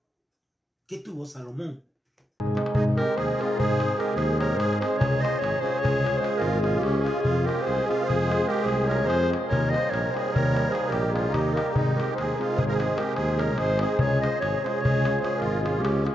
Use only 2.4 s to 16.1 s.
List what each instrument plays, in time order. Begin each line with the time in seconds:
Already playing: tuba G#2, hammered dulcimer G#3, clarinet G#4
2.46 darbuka dum
2.55 hammered dulcimer G#3 C4 D#4 G#4, darbuka tek
2.66 darbuka tek
2.74 tuba G#2, accordion D#4, clarinet G#4, darbuka dum
2.97 hammered dulcimer G#3 C4 D#4 G#4, accordion G4, clarinet A#4, darbuka tek
3.16 tuba D#2, accordion G#4, clarinet C5, darbuka tek
3.38 hammered dulcimer G#3 C4, accordion F4, clarinet G#4, darbuka tek
3.42 hammered dulcimer D#4 G#4
3.58 tuba G#2, accordion G#4, clarinet C5, darbuka dum
3.80 hammered dulcimer G#3 C4 D#4 G#4, darbuka tek
3.91 darbuka tek
3.96 hammered dulcimer G#3 C4 D#4 G#4, accordion G4, clarinet A#4, darbuka tek
4.14 tuba D#2, accordion G#4, clarinet C5, darbuka tek
4.29 darbuka tek
4.39 hammered dulcimer G#3 C4 D#4 G#4, accordion A#4, clarinet C#5, darbuka tek
4.56 tuba G#2, accordion G#4, clarinet C5, darbuka tek
4.71 darbuka tek
4.80 hammered dulcimer G#3 C4 D#4 G#4, accordion G#4, clarinet C5, darbuka tek
4.98 tuba C#2, accordion G#4, clarinet C#5, darbuka dum
5.18 hammered dulcimer G#3, accordion C5, clarinet D#5
5.23 hammered dulcimer C#4 F4 G#4, darbuka tek
5.39 tuba G#1, accordion G#4, clarinet C#5
5.44 darbuka tek
5.60 hammered dulcimer G#3 C#4 F4 G#4, accordion G#4, clarinet C5
5.66 darbuka tek
5.79 accordion G#4, clarinet C#5
5.84 tuba C#2, darbuka dum
6.04 hammered dulcimer G#3 C#4 F4 G#4, darbuka tek
6.17 hammered dulcimer G#3, accordion G#4, clarinet C5
6.21 hammered dulcimer C#4 F4 G#4, darbuka tek
6.37 accordion F4, clarinet A#4
6.41 tuba G#1, darbuka tek
6.53 darbuka tek
6.59 hammered dulcimer G#3 C#4 F4, accordion F4, clarinet G#4
6.63 hammered dulcimer G#4, darbuka tek
6.79 accordion C#4, clarinet G4
6.83 tuba C#2, darbuka tek
6.96 darbuka tek
7.00 hammered dulcimer G#3 C#4, accordion F4, clarinet G#4
7.05 hammered dulcimer F4 G#4, darbuka tek
7.19 accordion F4, clarinet G#4
7.25 tuba F2, darbuka dum
7.45 hammered dulcimer G#3 C4 F4 G#4, accordion G4, clarinet A#4
7.49 darbuka tek
7.62 accordion G#4, clarinet C5
7.67 tuba C2, darbuka tek
7.86 hammered dulcimer G#3 C4 F4 G#4, accordion F4, clarinet G#4
7.91 darbuka tek
8.04 accordion G#4, clarinet C5
8.09 tuba F2, darbuka dum
8.28 hammered dulcimer G#3 C4 F4 G#4, darbuka tek
8.42 darbuka tek
8.47 hammered dulcimer G#3 C4 F4 G#4, accordion G4, clarinet A#4, darbuka tek
8.63 tuba C2, accordion G#4, clarinet C5
8.68 darbuka tek
8.81 darbuka tek
8.87 hammered dulcimer G#3 C4 F4 G#4, accordion A#4, clarinet C#5
8.91 darbuka tek
9.06 tuba F2, accordion G#4, clarinet C5
9.10 darbuka tek
9.23 darbuka tek
9.29 hammered dulcimer G#3 C4 F4 G#4
9.33 darbuka tek
9.48 tuba D#2, accordion A#4, clarinet C#5
9.52 darbuka dum
9.64 darbuka tek
9.69 hammered dulcimer G3 A#3 D#4 G4, accordion C5, clarinet D#5
9.74 darbuka tek
9.84 darbuka tek
9.90 tuba A#1, accordion A#4, clarinet C#5, darbuka tek
10.05 darbuka tek
10.11 hammered dulcimer G3 A#3 D#4 G4, accordion G#4, clarinet C5
10.17 darbuka tek
10.27 darbuka tek
10.32 tuba D#2, accordion A#4, clarinet C#5, darbuka dum
10.53 hammered dulcimer G3 A#3 D#4 G4, darbuka tek
10.66 clarinet C5, darbuka tek
10.70 hammered dulcimer G3 A#3 D#4 G4, accordion G#4
10.75 darbuka tek
10.85 accordion G4, clarinet A#4, darbuka tek
10.91 tuba A#1, darbuka tek
11.06 darbuka tek
11.11 hammered dulcimer G3 A#3 D#4 G4, accordion F4, clarinet G#4
11.16 darbuka tek
11.25 darbuka tek
11.30 tuba D#2, accordion D#4, clarinet G4, darbuka tek, darbuka dum
11.53 hammered dulcimer G3 A#3 D#4 G4, accordion G4, clarinet A#4
11.57 darbuka tek
11.67 darbuka tek
11.73 tuba G#1, accordion D#4, clarinet G#4, darbuka dum
11.96 hammered dulcimer G#3 C4 D#4 G#4, accordion G4, clarinet A#4, darbuka tek
12.15 tuba D#2, accordion G#4, clarinet C5, darbuka tek
12.36 hammered dulcimer G#3 C4 D#4 G#4, accordion F4, clarinet G#4
12.41 darbuka tek
12.56 accordion G#4, clarinet C5, darbuka dum
12.60 tuba G#1
12.66 accordion A#4, clarinet C#5
12.71 accordion G#4, clarinet C5
12.80 hammered dulcimer G#3 C4 D#4 G#4, darbuka tek
12.89 darbuka tek
12.96 hammered dulcimer G#3 C4 D#4 G#4, accordion G4, clarinet A#4, darbuka tek
13.15 tuba D#2, accordion G#4, clarinet C5, darbuka tek
13.29 darbuka tek
13.37 hammered dulcimer G#3 C4 D#4 G#4, accordion A#4, clarinet C#5, darbuka tek
13.57 tuba G#1, accordion G#4, clarinet C5, darbuka tek
13.69 darbuka tek
13.79 hammered dulcimer G#3 C4 D#4 G#4, accordion G#4, clarinet C5, darbuka tek
13.99 tuba C#2, accordion G#4, clarinet C#5, darbuka dum
14.22 hammered dulcimer G#3 C#4 F4 G#4, accordion C5, clarinet D#5, darbuka tek
14.40 tuba G#1, accordion G#4, clarinet C#5, darbuka tek
14.64 hammered dulcimer G#3 C#4 F4 G#4, accordion G#4, clarinet C5, darbuka tek
14.81 tuba C#2, accordion G#4, clarinet C#5
14.85 darbuka dum
15.05 hammered dulcimer G#3 C#4 F4 G#4, darbuka tek
15.15 darbuka tek
15.20 hammered dulcimer G#3 C#4 F4 G#4, accordion G#4, clarinet C5
15.24 darbuka tek
15.38 tuba G#1, accordion F4, clarinet A#4, darbuka tek
15.54 darbuka tek
15.60 hammered dulcimer G#3 C#4 F4 G#4, accordion F4, clarinet G#4
15.66 darbuka tek
15.79 accordion C#4, clarinet G4
15.83 tuba C#2, darbuka tek
15.96 darbuka tek
16.04 hammered dulcimer G#3 C#4 F4 G#4, darbuka tek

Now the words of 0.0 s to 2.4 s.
¿Qué tuvo Salomón?